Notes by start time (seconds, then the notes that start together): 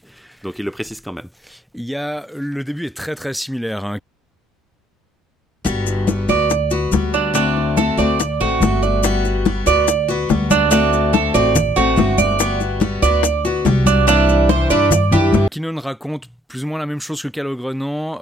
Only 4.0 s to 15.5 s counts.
5.65 G1 G3 B3 F#4, high bongo, high conga, maracas
5.87 high bongo, high conga, maracas
6.07 G3 B3 F#4, high bongo, high conga, maracas
6.28 D2 B3 F#4 D5, high bongo, high conga, maracas
6.50 muted steel-string acoustic guitar stroke, high bongo, high conga, maracas
6.71 B3 F#4, high conga, maracas
6.92 D2 G3 B3 F#4, high bongo, low bongo, high conga, maracas
7.14 D4, high bongo, high conga, maracas
7.34 D3 A3 C4 D4 F#4, high bongo, high conga, maracas
7.56 high bongo, high conga
7.77 D3 A3 C4 F#4 A4, high bongo, high conga, maracas
7.97 D2 A3 C4 F#4 D5, high bongo, high conga, maracas
8.19 muted steel-string acoustic guitar stroke, high bongo, high conga, maracas
8.40 A1 A3 C4 F#4, high conga
8.61 G1 D3 A3 C4 F#4, high bongo, low bongo, high conga, maracas
8.82 D5, high bongo, high conga, maracas
9.03 G3 B3 F#4, high bongo, high conga, maracas
9.25 high bongo, high conga, maracas
9.45 G3 B3 F#4, high bongo, high conga, maracas
9.66 D2 B3 F#4 D5, high bongo, high conga, maracas
9.88 muted steel-string acoustic guitar stroke, high bongo, high conga, maracas
10.08 B3 F#4, high conga, maracas
10.29 D2 G3 B3 F#4, high bongo, low bongo, high conga, maracas
10.51 D4, high bongo, high conga, maracas
10.71 D3 A3 C4 D4 F#4, high bongo, high conga, maracas
10.93 high bongo, high conga, maracas
11.13 D3 A3 C4 F#4 A4, high bongo, high conga, maracas
11.34 A1 A3 C4 F#4 D5, high bongo, high conga, maracas
11.55 muted steel-string acoustic guitar stroke, high bongo, high conga, low conga, maracas
11.76 A1 A3 C4 F#4, high conga, maracas
11.96 G1 D3 A3 C4 F#4, high bongo, low bongo, high conga, maracas
12.18 D5, high bongo, high conga, maracas
12.39 G3 B3 F#4, high bongo, high conga, maracas
12.60 high bongo, high conga, maracas
12.80 G3 B3 F#4, high bongo, high conga, maracas
13.02 D2 B3 F#4 D5, high bongo, high conga, maracas
13.23 muted steel-string acoustic guitar stroke, high bongo, high conga, maracas
13.44 B3 F#4, high conga, maracas
13.65 C2 G3 B3 F#4, high bongo, low bongo, high conga, maracas
13.86 D4, high bongo, high conga, maracas
14.07 C3 E3 G3 D4 E4, high bongo, high conga, maracas
14.29 high bongo, high conga, maracas
14.49 E3 G3 D4 E4 C5, high bongo, high conga, maracas
14.70 G2 E3 G3 D4 E4 D5, high bongo, high conga, maracas
14.91 muted steel-string acoustic guitar stroke, high bongo, high conga, low conga, maracas
15.12 F#2 E3 G3 D4 E4 G4, high conga, low conga, maracas
15.32 G2 E3 G3 D4 E4, high bongo, low bongo, high conga, maracas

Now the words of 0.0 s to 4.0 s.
Donc il le précise quand même. Il y a le début est très très similaire. Hein.